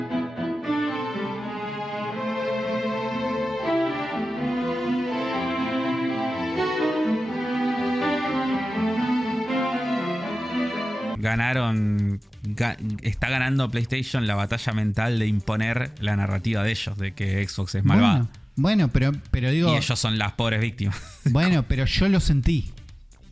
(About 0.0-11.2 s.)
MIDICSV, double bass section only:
0, 0, Header, 1, 2, 480
1, 0, Start_track
1, 0, Key_signature, 0, "minor"
1, 0, Tempo, 505476
1, 607, Time_signature, 6, 3, 24, 8
1, 2986, Tempo, 487409
1, 8746, Tempo, 501672
1, 10810, End_track
2, 0, Start_track
2, 0, Title_t, "Double bass section"
2, 0, Program_c, 0, 48
2, 111, Note_on_c, 0, 28, 58
2, 187, Note_off_c, 0, 28, 0
2, 360, Note_on_c, 0, 28, 55
2, 436, Note_off_c, 0, 28, 0
2, 608, Note_on_c, 0, 33, 51
2, 831, Note_off_c, 0, 33, 0
2, 847, Note_on_c, 0, 35, 49
2, 1071, Note_off_c, 0, 35, 0
2, 1081, Note_on_c, 0, 36, 43
2, 1308, Note_off_c, 0, 36, 0
2, 1332, Note_on_c, 0, 35, 50
2, 1552, Note_off_c, 0, 35, 0
2, 1566, Note_on_c, 0, 37, 49
2, 1788, Note_off_c, 0, 37, 0
2, 1804, Note_on_c, 0, 35, 47
2, 2025, Note_off_c, 0, 35, 0
2, 2035, Note_on_c, 0, 33, 50
2, 2258, Note_off_c, 0, 33, 0
2, 2280, Note_on_c, 0, 36, 49
2, 2499, Note_off_c, 0, 36, 0
2, 2515, Note_on_c, 0, 35, 46
2, 2736, Note_off_c, 0, 35, 0
2, 2751, Note_on_c, 0, 36, 51
2, 2970, Note_off_c, 0, 36, 0
2, 2981, Note_on_c, 0, 40, 50
2, 3207, Note_off_c, 0, 40, 0
2, 3225, Note_on_c, 0, 38, 52
2, 3448, Note_off_c, 0, 38, 0
2, 3464, Note_on_c, 0, 36, 60
2, 3690, Note_off_c, 0, 36, 0
2, 3706, Note_on_c, 0, 38, 54
2, 3934, Note_off_c, 0, 38, 0
2, 3949, Note_on_c, 0, 40, 49
2, 4177, Note_off_c, 0, 40, 0
2, 4192, Note_on_c, 0, 38, 60
2, 4418, Note_off_c, 0, 38, 0
2, 4436, Note_on_c, 0, 40, 59
2, 4659, Note_off_c, 0, 40, 0
2, 4675, Note_on_c, 0, 38, 58
2, 4899, Note_off_c, 0, 38, 0
2, 4910, Note_on_c, 0, 36, 60
2, 5138, Note_off_c, 0, 36, 0
2, 5153, Note_on_c, 0, 41, 61
2, 5380, Note_off_c, 0, 41, 0
2, 5397, Note_on_c, 0, 45, 55
2, 5620, Note_off_c, 0, 45, 0
2, 5638, Note_on_c, 0, 48, 65
2, 5858, Note_off_c, 0, 48, 0
2, 5876, Note_on_c, 0, 45, 64
2, 6096, Note_off_c, 0, 45, 0
2, 6116, Note_on_c, 0, 41, 62
2, 6336, Note_off_c, 0, 41, 0
2, 6360, Note_on_c, 0, 39, 71
2, 6578, Note_off_c, 0, 39, 0
2, 6598, Note_on_c, 0, 36, 66
2, 6817, Note_off_c, 0, 36, 0
2, 6830, Note_on_c, 0, 39, 64
2, 7051, Note_off_c, 0, 39, 0
2, 7069, Note_on_c, 0, 40, 68
2, 7288, Note_off_c, 0, 40, 0
2, 7304, Note_on_c, 0, 38, 69
2, 7525, Note_off_c, 0, 38, 0
2, 7539, Note_on_c, 0, 41, 65
2, 7763, Note_off_c, 0, 41, 0
2, 7774, Note_on_c, 0, 40, 68
2, 8002, Note_off_c, 0, 40, 0
2, 8020, Note_on_c, 0, 38, 66
2, 8246, Note_off_c, 0, 38, 0
2, 8260, Note_on_c, 0, 40, 61
2, 8485, Note_off_c, 0, 40, 0
2, 8496, Note_on_c, 0, 41, 70
2, 8723, Note_off_c, 0, 41, 0
2, 8739, Note_on_c, 0, 38, 68
2, 8961, Note_off_c, 0, 38, 0
2, 8975, Note_on_c, 0, 40, 64
2, 9197, Note_off_c, 0, 40, 0
2, 9210, Note_on_c, 0, 38, 57
2, 9887, Note_off_c, 0, 38, 0
2, 9931, Note_on_c, 0, 40, 53
2, 10657, Note_on_c, 0, 33, 49
2, 10660, Note_off_c, 0, 40, 0
2, 10810, Note_off_c, 0, 33, 0
2, 10810, End_track
0, 0, End_of_file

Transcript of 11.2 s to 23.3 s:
gan- ganaron. ga- está ganando PlayStation la batalla mental de imponer la narrativa de ellos, de que Xbox es malvado. bueno, bueno, pero, pero digo, y ellos son las pobres víctimas. bueno, pero yo lo sentí.